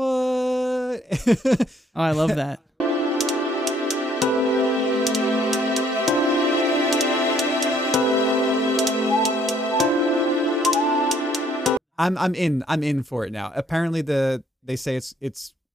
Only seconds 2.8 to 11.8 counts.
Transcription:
2.80 7.90 C4 medium
2.80 4.20 D4 medium
2.80 4.98 D4 medium
2.80 4.20 E4 medium
2.80 4.20 F4 medium
2.80 11.77 G4 medium
2.80 4.20 A4 medium
2.80 4.20 C5 medium
2.80 11.77 E5 medium
2.80 downlifter medium
3.03 11.77 C4 medium
3.21 closed hi-hat medium
3.29 closed hi-hat medium
3.67 closed hi-hat medium
3.90 closed hi-hat soft
4.22 6.06 A3 medium
4.22 6.08 A3 medium
4.22 6.06 C4 medium
4.22 6.06 G4 medium
4.22 6.06 A4 medium
4.22 6.06 B4 medium
4.22 closed hi-hat medium
5.07 closed hi-hat medium
5.15 closed hi-hat medium
5.53 closed hi-hat medium
5.76 closed hi-hat soft
6.08 8.70 D4 medium
6.08 7.92 D4 medium
6.08 7.92 E4 medium
6.08 7.92 F4 medium
6.08 7.92 A4 medium
6.08 7.92 C5 medium
6.08 closed hi-hat medium
6.93 closed hi-hat medium
7.01 closed hi-hat medium
7.39 closed hi-hat medium
7.62 closed hi-hat soft
7.94 9.80 A3 medium
7.94 9.78 A3 medium
7.94 11.77 C4 medium
7.94 9.78 C4 medium
7.94 9.78 G4 medium
7.94 9.78 A4 medium
7.94 9.78 B4 medium
7.94 closed hi-hat medium
8.79 closed hi-hat medium
8.87 closed hi-hat medium
9.10 9.28 A5 medium
9.25 closed hi-hat medium
9.49 closed hi-hat soft
9.72 9.85 A5 medium
9.80 11.64 D4 medium
9.80 11.77 D4 medium
9.80 11.64 E4 medium
9.80 11.64 F4 medium
9.80 11.64 A4 medium
9.80 11.64 C5 medium
9.80 closed hi-hat medium
10.65 10.71 C6 medium
10.65 closed hi-hat medium
10.73 11.11 A5 medium
10.73 closed hi-hat medium
11.11 closed hi-hat medium
11.35 closed hi-hat medium
11.66 11.77 A3 medium
11.66 11.77 C4 medium
11.66 11.77 G4 medium
11.66 11.77 A4 medium
11.66 11.77 B4 medium
11.66 closed hi-hat medium

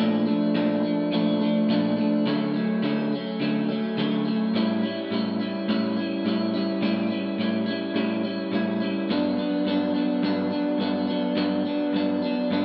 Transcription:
0.00 0.26 A#2 medium
0.00 0.27 F3 medium
0.00 0.26 A3 medium
0.00 0.24 D4 medium
0.25 0.54 F3 soft
0.25 0.55 A3 soft
0.25 0.55 D4 medium
0.55 0.84 A#2 medium
0.55 0.84 F3 medium
0.55 0.83 A3 medium
0.55 0.82 D4 loud
0.83 1.11 F3 soft
0.83 1.12 A3 soft
0.83 1.12 D4 soft
1.11 1.40 A#2 medium
1.11 1.41 F3 medium
1.11 1.40 A3 medium
1.11 1.39 D4 medium
1.40 1.69 F3 soft
1.40 1.69 A3 soft
1.40 1.69 D4 soft
1.69 1.98 A#2 medium
1.69 1.98 F3 medium
1.69 1.98 A3 medium
1.69 1.95 D4 medium
1.97 2.26 A3 soft
1.97 2.26 D4 medium
2.01 2.27 F3 soft
2.26 2.55 D3 medium
2.26 2.55 F#3 medium
2.26 2.54 A3 medium
2.26 2.52 C#4 medium
2.54 2.82 F#3 soft
2.54 2.83 A3 medium
2.54 2.83 C#4 medium
2.83 3.12 D3 medium
2.83 3.12 F#3 medium
2.83 3.13 A3 medium
2.83 3.11 C#4 medium
3.12 3.40 F#3 soft
3.12 3.41 A3 soft
3.12 3.41 C#4 medium
3.40 3.69 D3 medium
3.40 3.70 F#3 medium
3.40 3.69 A3 medium
3.40 3.67 C#4 medium
3.69 3.97 F#3 soft
3.69 3.98 A3 soft
3.69 3.98 C#4 medium
3.97 4.26 D3 medium
3.97 4.27 F#3 medium
3.97 4.26 A3 medium
3.97 4.24 C#4 medium
4.25 4.55 F#3 soft
4.25 4.55 A3 medium
4.25 4.54 C#4 medium
4.54 4.83 A2 medium
4.54 4.84 G3 loud
4.54 4.83 C#4 medium
4.54 4.81 E4 loud
4.82 5.11 G3 soft
4.82 5.12 C#4 medium
4.82 5.11 E4 medium
5.11 5.40 A2 medium
5.11 5.40 G3 medium
5.11 5.40 C#4 medium
5.11 5.38 E4 medium
5.40 5.68 G3 soft
5.40 5.69 C#4 medium
5.40 5.68 E4 medium
5.68 5.97 A2 medium
5.68 5.97 G3 medium
5.68 5.98 C#4 loud
5.68 5.95 E4 medium
5.97 6.25 G3 soft
5.97 6.26 C#4 soft
5.97 6.25 E4 medium
6.25 6.54 A2 medium
6.25 6.54 G3 medium
6.25 6.54 C#4 medium
6.25 6.52 E4 medium
6.54 6.81 G3 medium
6.54 6.82 C#4 medium
6.54 6.82 E4 medium
6.81 7.10 A2 medium
6.81 7.11 G3 loud
6.81 7.11 C#4 loud
6.81 7.09 E4 loud
7.10 7.40 C#4 medium
7.10 7.39 E4 medium
7.14 7.39 G3 soft
7.38 7.67 A2 medium
7.38 7.68 G3 medium
7.38 7.67 C#4 medium
7.38 7.65 E4 medium
7.66 7.94 G3 soft
7.66 7.95 C#4 medium
7.66 7.95 E4 medium
7.95 8.24 A2 medium
7.95 8.24 G3 medium
7.95 8.23 C#4 loud
7.95 8.22 E4 medium
8.23 8.51 G3 soft
8.23 8.52 C#4 medium
8.23 8.52 E4 medium
8.52 8.81 A2 medium
8.52 8.81 G3 medium
8.52 8.81 C#4 medium
8.52 8.79 E4 medium
8.80 9.10 G3 soft
8.80 9.10 C#4 medium
8.80 9.09 E4 medium
9.09 9.38 G2 loud
9.09 9.38 F#3 medium
9.09 9.38 B3 loud
9.09 9.36 D4 loud
9.37 9.66 F#3 medium
9.37 9.67 B3 medium
9.37 9.66 D4 medium
9.65 9.94 G2 medium
9.65 9.95 F#3 medium
9.65 9.94 B3 medium
9.65 9.93 D4 medium
9.94 10.22 F#3 soft
9.94 10.23 B3 soft
9.94 10.23 D4 medium
10.23 10.51 G2 medium
10.23 10.52 F#3 medium
10.23 10.51 B3 medium
10.23 10.49 D4 loud
10.50 10.79 F#3 medium
10.50 10.80 B3 medium
10.50 10.79 D4 medium
10.78 11.08 G2 medium
10.78 11.08 F#3 medium
10.78 11.08 B3 medium
10.78 11.06 D4 medium
11.07 11.35 F#3 soft
11.07 11.36 B3 medium
11.07 11.36 D4 medium
11.36 11.65 G2 medium
11.36 11.65 F#3 medium
11.36 11.65 B3 loud
11.36 11.64 D4 loud
11.65 11.93 F#3 soft
11.65 11.94 B3 medium
11.65 11.93 D4 medium
11.93 12.22 G2 medium
11.93 12.22 F#3 medium
11.93 12.23 B3 medium
11.93 12.21 D4 medium
12.22 12.51 F#3 soft
12.22 12.52 B3 medium
12.22 12.51 D4 medium
12.51 12.64 G2 medium
12.51 12.64 F#3 medium
12.51 12.64 B3 loud
12.51 12.64 D4 medium

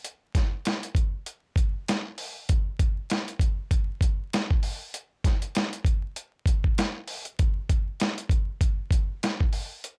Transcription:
0.04 closed hi-hat medium
0.35 kick medium
0.35 snare soft
0.35 closed hi-hat medium
0.65 snare loud
0.65 closed hi-hat medium
0.83 closed hi-hat medium
0.95 kick loud
0.95 closed hi-hat medium
1.26 closed hi-hat medium
1.56 kick loud
1.56 closed hi-hat medium
1.88 snare loud
1.88 closed hi-hat loud
2.18 open hi-hat medium
2.49 kick loud
2.49 closed hi-hat medium
2.79 kick medium
2.79 closed hi-hat medium
3.10 snare loud
3.10 closed hi-hat medium
3.28 closed hi-hat medium
3.40 kick loud
3.40 closed hi-hat medium
3.71 kick loud
3.71 closed hi-hat medium
4.01 kick medium
4.01 closed hi-hat medium
4.33 snare loud
4.33 closed hi-hat loud
4.51 kick loud
4.63 open hi-hat medium
4.94 closed hi-hat medium
5.24 kick medium
5.24 snare soft
5.24 closed hi-hat medium
5.42 closed hi-hat medium
5.55 snare loud
5.55 closed hi-hat medium
5.73 closed hi-hat medium
5.84 kick loud
5.84 closed hi-hat medium
6.16 closed hi-hat medium
6.46 kick loud
6.46 closed hi-hat medium
6.64 kick medium
6.78 snare loud
6.78 closed hi-hat loud
7.08 open hi-hat medium
7.25 closed hi-hat medium
7.39 kick loud
7.39 closed hi-hat medium
7.69 kick medium
7.69 closed hi-hat medium
8.00 snare loud
8.00 closed hi-hat medium
8.18 closed hi-hat medium
8.29 kick loud
8.29 closed hi-hat medium
8.61 kick loud
8.61 closed hi-hat medium
8.91 kick loud
8.91 closed hi-hat medium
9.23 snare loud
9.23 closed hi-hat loud
9.40 kick loud
9.53 open hi-hat medium
9.84 closed hi-hat medium

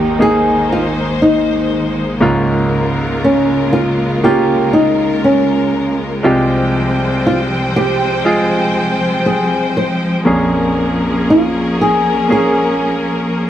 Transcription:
0.00 2.17 G#1 medium
0.00 2.17 D#2 medium
0.00 2.17 D#3 medium
0.00 0.12 G#3 medium
0.00 10.22 G#3 medium
0.00 0.19 A#3 medium
0.00 6.20 A#3 medium
0.00 0.20 D#4 medium
0.00 2.17 D#4 medium
0.00 0.17 G4 medium
0.00 0.17 A#4 medium
0.19 2.11 A#3 medium
0.19 2.12 D#4 medium
0.19 2.12 G#4 medium
0.19 0.72 G#4 medium
0.19 2.20 C5 medium
0.72 0.86 F4 medium
1.22 1.93 D#4 medium
2.20 6.20 C#2 medium
2.20 6.20 G#2 medium
2.20 6.20 C#3 medium
2.20 4.13 A#3 medium
2.20 4.14 C#4 medium
2.20 4.14 F4 medium
2.20 6.21 F4 medium
2.20 4.22 A#4 medium
3.24 3.76 C#4 medium
3.73 4.24 F4 medium
4.24 6.14 A#3 medium
4.24 6.15 C#4 medium
4.24 6.15 F4 medium
4.24 4.76 G4 medium
4.24 6.22 A#4 medium
4.73 5.24 D#4 medium
5.24 5.95 C#4 medium
6.23 10.22 C2 medium
6.23 10.22 C3 medium
6.23 13.49 F3 medium
6.23 8.14 G#3 medium
6.23 10.22 C4 medium
6.23 8.15 F4 medium
6.23 8.15 G4 medium
6.23 10.22 C5 medium
6.23 10.22 G5 medium
7.27 7.40 F4 medium
7.76 8.22 G4 medium
8.24 10.16 G#3 medium
8.24 10.16 F4 medium
8.24 10.16 G#4 medium
9.26 9.77 G#4 medium
9.77 9.90 C5 medium
10.24 13.49 A#1 soft
10.24 13.49 F2 soft
10.24 12.18 A#3 medium
10.24 13.49 A#3 medium
10.24 13.49 C#4 medium
10.24 12.19 C#4 medium
10.24 13.49 G#4 medium
10.24 12.19 G#4 medium
10.24 13.49 A#4 medium
11.30 11.81 F4 medium
11.81 12.31 G#4 medium
12.29 13.49 A#3 medium
12.29 13.49 C#4 soft
12.29 13.49 G#4 medium

